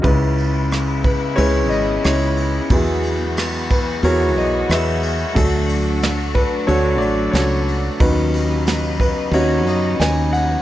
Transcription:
0.02 C#2 C#3 G#3 B3 C#4 E4 B4, kick, ride
0.38 ride
0.71 cross-stick, ride
1.04 B4, kick, ride
1.36 C#2 G#3 C#4 E4 G#4 B4 C#5, ride
1.69 G#1 D#5, ride
2.04 C#2 E4 G#4 C#5, cross-stick, ride
2.37 ride
2.70 E2 E3 F#3 B3 E4 F#4 G#4, kick, ride
3.03 ride
3.37 cross-stick, ride
3.71 B4, kick, ride
4.03 E2 F#3 B3 E4 F#4 G#4 A#4 C#5, ride
4.36 B1 D#5, ride
4.69 E2 G#4 B4 E5, cross-stick, ride
5.03 ride
5.34 D2 F#3 A3 D4 A4, kick, ride
5.69 ride
6.02 snare, ride
6.35 B4, kick, ride
6.67 D2 F#3 A3 D4 F#4 A4 C#5, ride
6.98 A1 D5, ride
7.32 C#2 F#4 A4 C#5, snare, ride
7.68 ride
7.99 D#2 C#3 D#3 F#3 B3 C#4 D#4 B4, kick, ride
8.34 ride
8.67 snare, ride
9.00 B4, kick, ride
9.31 D#2 F#3 C#4 D#4 F#4 C#5, ride
9.65 F#2 D#5, ride
10.00 D#2 G#5, snare, ride
10.33 F#5, ride

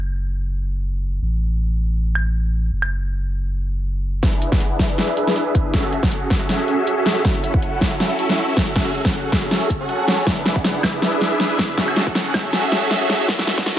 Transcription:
Already playing: F#1
1.21 A1
2.15 high woodblock
2.72 F#1
2.82 high woodblock
4.23 D4 E4 G#4 B4 E5, kick, snare, closed hi-hat
4.42 closed hi-hat
4.52 D4 G#4 B4, kick, snare
4.61 closed hi-hat
4.79 D4 E4 G#4 B4 E5, kick, snare, closed hi-hat
4.98 snare, closed hi-hat
5.17 D4 E4 G#4 B4 E5, closed hi-hat
5.27 snare
5.36 closed hi-hat
5.46 D4 E4 G#4 B4 E5
5.55 kick, closed hi-hat
5.74 C#4 F#4 G#4 A4 E5, kick, snare, closed hi-hat
5.93 closed hi-hat
6.03 C#4 F#4 G#4 A4 F#5, kick, snare
6.11 closed hi-hat
6.30 C#4 F#4 E5, kick, snare, closed hi-hat
6.49 snare, closed hi-hat
6.68 C#4 F#4 G#4 A4 E5, closed hi-hat
6.87 closed hi-hat
6.97 C#4 F#4 G#4 A4 E5
7.06 snare, closed hi-hat
7.25 E4 F#4 E5, kick, snare, closed hi-hat
7.44 closed hi-hat
7.54 C#4 E4 F#4 A4 F#5, kick
7.62 closed hi-hat
7.81 C#4 E4 E5, kick, snare, closed hi-hat
8.00 snare, closed hi-hat
8.19 C#4 E4 F#4 A4 E5, closed hi-hat
8.29 snare
8.38 closed hi-hat
8.48 C#4 E4 F#4 A4 E5
8.57 kick, snare, closed hi-hat
8.76 C#4 F#4 G#4 A4 E5, kick, snare, closed hi-hat
8.95 closed hi-hat
9.05 C#4 F#4 G#4 A4 F#5, kick, snare
9.13 closed hi-hat
9.32 C#4 G#4 A4 E5, kick, snare, closed hi-hat
9.51 snare, closed hi-hat
9.70 kick, closed hi-hat
9.80 C#4 F#4 G#4 A4 F#5
9.89 closed hi-hat
10.08 C#4 F#4 G#4 A4 C#5, snare, closed hi-hat
10.26 D4 E4 G#4 B4 E5, kick, snare, closed hi-hat
10.46 snare, closed hi-hat
10.56 D4 E4 G#4 B4 F#5, kick
10.64 snare, closed hi-hat
10.83 D4 E4 G#4 B4 E5, kick, snare, closed hi-hat, high woodblock
11.02 snare, closed hi-hat
11.21 D4 E4 G#4 B4 E5, snare, closed hi-hat
11.40 snare, closed hi-hat
11.50 D4 E4 G#4 B4 E5
11.59 kick, snare, closed hi-hat
11.78 C#4 F#4 G#4 A4 E5, kick, snare, closed hi-hat
11.88 high woodblock
11.96 snare, closed hi-hat
12.07 C#4 G#4 A4, kick
12.15 snare, closed hi-hat
12.34 F#4 G#4 A4 E5, kick, snare, closed hi-hat, high woodblock
12.53 snare, closed hi-hat
12.72 C#4 F#4 G#4 A4 E5, snare, closed hi-hat
12.91 snare, closed hi-hat
13.01 C#4 F#4 G#4 A4 E5
13.10 snare, closed hi-hat
13.28 kick, snare, closed hi-hat
13.39 snare
13.47 snare, closed hi-hat
13.58 C#4 E4 F#4 A4 F#5, kick, snare
13.66 snare, closed hi-hat

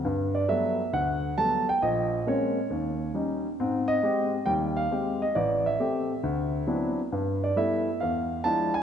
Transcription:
0.05 G2
0.35 D5
0.48 F#3 G3 A3 B3 E5
0.93 D2 F#5
1.38 F#3 G3 A3 B3 A5
1.69 G5
1.82 A#1 D#5
2.27 G#3 A#3 C4 C#4 C#5
2.70 D#2
3.14 G3 C#4 D#4
3.60 G#2 C4
3.88 D#5
4.03 G#3 C4 G4
4.46 D#2 G3 G5
4.76 F5
4.91 G#3 C4 G4
5.22 D#5
5.35 A1 D5
5.66 E5
5.79 A3 C4 G4
6.23 D2
6.67 F#3 B3 C4 D4 E4
7.12 G2
7.44 D5
7.56 G3 A3 B3 E4 E5
8.00 E2 F5
8.44 F3 G#3 D4 E4 A5
8.74 G#5

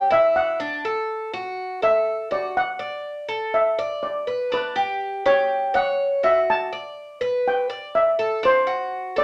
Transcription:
Already playing: G4
0.11 E4 E5
0.36 F#5
0.60 D4
0.85 A4
1.34 F#4
1.82 A4 E5
2.31 F#4 D5
2.57 F#5
2.79 D5
3.29 A4
3.54 E5
3.79 D5
4.03 D5
4.27 B4
4.52 D4 B4
4.76 G4
5.26 G4 C#5
5.74 C#5 F#5
6.23 F#4 E5
6.50 A5
6.73 D5
7.21 B4
7.48 G5
7.70 D5
7.95 E5
8.19 A4
8.43 D4 C5
8.67 F#4
9.16 A4 D5

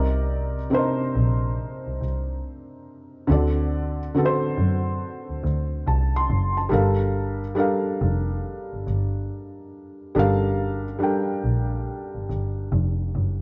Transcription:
Already playing: C2 C3 C4 D#4 A#4 D5
0.70 C3 C4 D4 A#4
0.74 C5
0.79 D#4
1.15 A#1
1.86 C2
2.01 C2
3.27 D2 D3 C4 F#4 A4
3.32 D5
4.14 D3 C4 F#4 A4
4.19 B4
4.25 C5
4.58 F#2
5.29 D2
5.44 D2
5.87 C2 A5
6.16 C6
6.30 F#1
6.57 A5
6.69 G1 G3 D4 A4 A#4
6.74 F5
7.55 G3 D4 A4 A#4
7.60 F5
8.01 F1
8.73 G1
8.87 G1
10.15 G1 G3 D4 A4 A#4
10.19 F5
10.99 G3 D4 A4 A#4
11.03 G5
11.44 A#1
12.15 G1
12.30 G1
12.72 F1
13.15 F#1

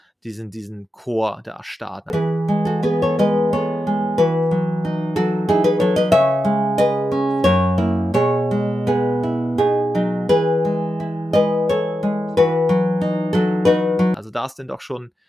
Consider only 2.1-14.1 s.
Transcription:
2.13 E3 G#4 B4
2.48 G#3
2.65 F#4 A4
2.83 B3 G#4 B4
3.02 A4 C#5
3.19 G#3 B4 D#5
3.53 B3 A4 C#5
3.87 G#3
4.18 E3 F#4 B4
4.51 F#3
4.85 D#4
5.16 F#3 F#4 A4
5.49 D#4 E4 G#4
5.64 G#4 B4
5.80 F#3 A4 C#5
5.96 B4 D#5
6.12 C#3 C#5 E5
6.45 G#3
6.78 G#4 B4 D#5
7.12 C#4
7.44 F#2 A#4 C#5
7.78 A#3 E4
8.14 B2 G#4 C#5
8.51 G#3
8.87 B3 G#4 B4
9.23 E4
9.58 B2 D#4 G#4
9.95 F#3 D#4
10.29 E3 G#4 B4
10.65 G#3
11.00 E4
11.33 G#3 B4 D#5
11.69 E4 A4 C#5
12.03 G#3
12.37 E3 F#4 B4
12.69 F#3
13.01 D#4
13.33 F#3 F#4 A4
13.65 D#4 F#4 B4
13.99 F#3

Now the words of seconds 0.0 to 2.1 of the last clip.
diesen, diesen Chor da starten.